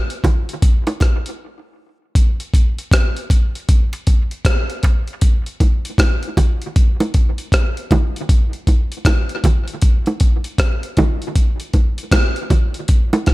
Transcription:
0.10 closed hi-hat medium
0.24 kick medium
0.24 closed hi-hat medium
0.24 low bongo medium
0.49 closed hi-hat medium
0.62 kick loud
0.62 closed hi-hat loud
0.87 closed hi-hat soft
0.87 high bongo medium
1.00 kick medium
1.00 cross-stick medium
1.00 closed hi-hat medium
1.00 high bongo soft
1.26 closed hi-hat soft
2.15 kick loud
2.15 closed hi-hat medium
2.40 closed hi-hat soft
2.54 kick medium
2.54 closed hi-hat medium
2.54 high bongo soft
2.79 closed hi-hat soft
2.91 kick loud
2.91 cross-stick loud
2.91 closed hi-hat loud
2.91 high bongo medium
3.17 closed hi-hat soft
3.30 kick medium
3.30 closed hi-hat medium
3.30 low bongo medium
3.55 closed hi-hat soft
3.69 kick loud
3.69 closed hi-hat medium
3.93 closed hi-hat soft
3.93 high bongo medium
4.07 kick medium
4.07 closed hi-hat medium
4.31 closed hi-hat soft
4.45 kick loud
4.45 cross-stick loud
4.45 closed hi-hat medium
4.70 closed hi-hat medium
4.83 kick medium
4.83 closed hi-hat medium
4.83 high bongo medium
4.83 low bongo medium
5.08 closed hi-hat soft
5.21 kick medium
5.21 closed hi-hat medium
5.46 closed hi-hat soft
5.60 kick medium
5.60 closed hi-hat medium
5.60 high bongo soft
5.85 closed hi-hat medium
5.98 kick loud
5.98 cross-stick loud
5.98 closed hi-hat medium
5.98 high bongo medium
6.23 closed hi-hat medium
6.37 kick loud
6.37 closed hi-hat medium
6.37 low bongo medium
6.62 closed hi-hat medium
6.76 kick loud
6.76 closed hi-hat medium
7.00 closed hi-hat soft
7.00 high bongo medium
7.14 kick medium
7.14 closed hi-hat medium
7.38 closed hi-hat soft
7.52 kick medium
7.52 cross-stick loud
7.52 closed hi-hat medium
7.77 closed hi-hat medium
7.91 kick medium
7.91 closed hi-hat medium
7.91 high bongo medium
7.91 low bongo medium
8.16 closed hi-hat soft
8.29 kick loud
8.29 closed hi-hat medium
8.53 closed hi-hat soft
8.67 kick medium
8.67 closed hi-hat medium
8.67 high bongo soft
8.92 closed hi-hat soft
9.05 kick loud
9.05 cross-stick loud
9.05 closed hi-hat medium
9.05 high bongo medium
9.29 closed hi-hat soft
9.44 kick medium
9.44 closed hi-hat medium
9.44 low bongo medium
9.68 closed hi-hat medium
9.82 kick loud
9.82 closed hi-hat loud
10.06 closed hi-hat soft
10.06 high bongo medium
10.20 kick medium
10.20 closed hi-hat medium
10.44 closed hi-hat soft
10.58 kick loud
10.58 cross-stick loud
10.58 closed hi-hat medium
10.83 closed hi-hat medium
10.97 kick loud
10.97 closed hi-hat medium
10.97 high bongo medium
10.97 low bongo medium
11.22 closed hi-hat soft
11.36 kick loud
11.36 closed hi-hat medium
11.60 closed hi-hat soft
11.73 kick medium
11.73 closed hi-hat medium
11.73 high bongo soft
11.98 closed hi-hat medium
12.12 kick loud
12.12 cross-stick loud
12.12 closed hi-hat loud
12.12 high bongo medium
12.36 closed hi-hat soft
12.50 kick loud
12.50 closed hi-hat medium
12.50 low bongo medium
12.74 closed hi-hat soft
12.88 kick loud
12.88 closed hi-hat medium
13.13 closed hi-hat soft
13.13 high bongo medium
13.26 kick medium
13.26 cross-stick medium
13.26 closed hi-hat medium
13.26 high bongo medium

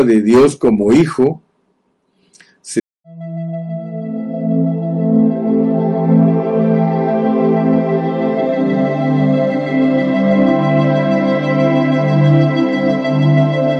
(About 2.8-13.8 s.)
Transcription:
3.04 8.20 E3 medium
3.04 13.79 E5 medium
3.64 8.20 A3 medium
3.98 13.79 C4 medium
4.89 10.27 G4 medium
5.12 13.79 C5 medium
8.20 13.79 D3 medium
8.29 13.36 G3 medium
9.65 13.79 E4 medium

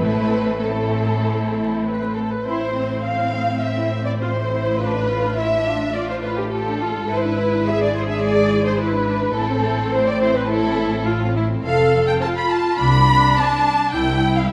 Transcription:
0.00 2.25 A1 soft
0.00 2.25 A2 medium
0.00 0.63 A3 medium
0.00 0.63 C4 soft
0.00 0.61 E4 soft
0.00 0.61 A4 soft
0.00 0.62 B4 medium
0.62 2.22 A3 soft
0.62 2.22 C4 soft
0.62 1.83 E4 soft
0.62 1.82 A4 medium
0.62 1.85 A4 medium
1.85 2.14 B4 medium
2.15 2.31 A4 medium
2.31 2.46 B4 medium
2.45 7.05 A1 soft
2.45 7.05 A2 soft
2.45 2.59 C4 soft
2.45 2.74 E4 soft
2.45 3.03 C5 medium
2.61 2.75 E4 soft
2.76 4.17 C4 medium
2.76 2.90 C4 soft
2.91 3.05 E4 soft
3.04 3.18 C4 soft
3.04 3.61 F5 medium
3.18 3.33 E4 soft
3.34 3.48 C4 soft
3.48 3.62 E4 soft
3.61 3.76 C4 soft
3.61 4.05 E5 medium
3.77 3.92 E4 soft
3.92 4.06 C4 soft
4.05 4.20 E4 soft
4.05 4.11 D5 medium
4.19 4.34 C4 soft
4.19 4.29 F4 soft
4.19 4.76 C5 medium
4.35 4.49 E4 soft
4.49 4.63 C4 soft
4.49 4.78 E4 soft
4.65 4.79 E4 soft
4.77 5.08 D4 soft
4.77 4.92 F4 soft
4.77 5.36 B4 medium
4.94 5.08 D4 soft
5.07 5.22 F4 soft
5.07 5.36 F4 medium
5.22 5.37 D4 soft
5.35 5.66 E4 soft
5.35 5.50 F4 soft
5.35 5.92 E5 medium
5.52 5.66 D4 soft
5.66 5.95 D4 soft
5.66 5.80 F4 soft
5.82 5.96 D4 soft
5.93 6.51 F4 soft
5.93 6.08 F4 soft
5.93 6.08 D5 medium
6.09 6.24 D4 soft
6.09 6.15 C5 medium
6.22 6.38 F4 soft
6.22 6.37 B4 medium
6.37 6.52 D4 soft
6.37 6.52 G4 medium
6.52 6.65 F4 soft
6.52 6.80 G4 medium
6.52 7.08 A4 medium
6.68 6.82 D4 soft
6.81 7.10 F4 soft
6.81 6.96 F4 soft
6.94 7.09 D4 soft
7.09 9.33 G#1 medium
7.09 9.32 G#2 soft
7.09 7.23 E4 soft
7.09 7.66 E4 medium
7.09 7.16 B4 medium
7.16 7.23 C5 medium
7.23 7.38 D4 soft
7.23 7.67 B4 medium
7.37 7.52 E4 soft
7.53 7.67 D4 soft
7.66 7.80 E4 soft
7.66 8.81 G#4 medium
7.66 7.81 E5 medium
7.80 7.95 D4 soft
7.80 7.96 D5 medium
7.92 8.08 E4 soft
7.92 8.01 C5 medium
8.07 8.23 D4 soft
8.07 8.23 E5 medium
8.21 8.36 E4 soft
8.21 8.65 D5 medium
8.36 8.51 D4 soft
8.50 8.65 E4 soft
8.64 8.79 D4 soft
8.64 8.80 C5 medium
8.79 8.93 E4 soft
8.79 9.09 E4 medium
8.79 9.35 B4 medium
8.93 9.08 D4 soft
9.07 9.16 D4 medium
9.07 9.22 E4 soft
9.22 9.36 D4 medium
9.36 11.61 A1 medium
9.36 11.61 A2 medium
9.36 10.48 C4 medium
9.36 9.50 E4 medium
9.36 9.93 A4 medium
9.51 9.65 C4 soft
9.64 9.79 E4 soft
9.78 9.93 C4 medium
9.93 10.06 E4 soft
9.93 10.07 C5 medium
10.07 10.22 C4 soft
10.07 10.22 D5 medium
10.21 10.36 E4 medium
10.21 10.35 C5 medium
10.35 10.50 C4 soft
10.35 10.50 B4 medium
10.49 10.63 E4 medium
10.49 11.06 E4 medium
10.49 11.06 A4 medium
10.65 10.79 C4 medium
10.79 10.93 E4 soft
10.92 11.07 C4 medium
11.07 11.21 E4 medium
11.07 11.36 F4 medium
11.21 11.36 C4 soft
11.36 11.50 E4 medium
11.36 11.44 E4 medium
11.50 11.64 C4 medium
11.65 12.12 F1 medium
11.65 12.12 F2 medium
11.65 12.21 A4 medium
11.65 12.05 F5 medium
12.08 12.14 G5 medium
12.20 12.28 C4 medium
12.20 12.79 F4 medium
12.20 12.28 A5 medium
12.37 12.50 B5 medium
12.51 12.79 A5 medium
12.78 13.27 C2 medium
12.78 13.94 D4 medium
12.78 13.35 B5 loud
13.36 13.44 C4 medium
13.36 13.94 A5 loud
13.93 14.41 C2 medium
13.93 14.42 C2 medium
13.93 14.52 E4 medium
13.93 14.35 G5 medium
14.36 14.51 F5 medium

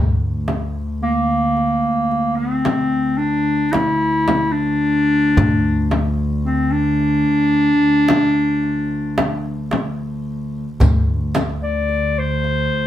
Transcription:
0.00 1.80 D2 medium
0.00 10.80 D2 medium
0.48 darbuka tek medium
0.48 frame drum medium
1.02 2.38 A#3 medium
1.02 darbuka ka soft
1.57 darbuka ka soft
2.11 darbuka ka soft
2.37 3.19 C4 medium
2.65 darbuka tek medium
2.65 frame drum medium
3.17 3.74 D4 medium
3.17 darbuka ka soft
3.72 4.54 E4 medium
3.72 darbuka tek medium
3.72 frame drum medium
4.28 darbuka tek medium
4.28 frame drum medium
4.52 6.17 D4 loud
5.37 7.24 D2 loud
5.37 frame drum medium
5.37 darbuka dum medium
5.91 darbuka tek medium
5.91 frame drum medium
6.45 6.73 C4 medium
6.45 darbuka ka soft
6.72 9.79 D4 loud
7.00 darbuka ka soft
7.55 darbuka ka soft
8.09 darbuka tek medium
8.09 frame drum medium
8.63 darbuka ka soft
9.18 darbuka tek medium
9.18 frame drum medium
9.71 darbuka tek medium
9.71 frame drum medium
10.80 12.86 D2 medium
10.80 12.68 D2 loud
10.80 riq medium
10.80 darbuka dum medium
10.80 frame drum medium
11.34 riq soft
11.34 darbuka tek medium
11.34 frame drum medium
11.63 12.20 D5 medium
11.89 darbuka ka soft
12.19 12.86 C5 medium
12.44 darbuka ka soft

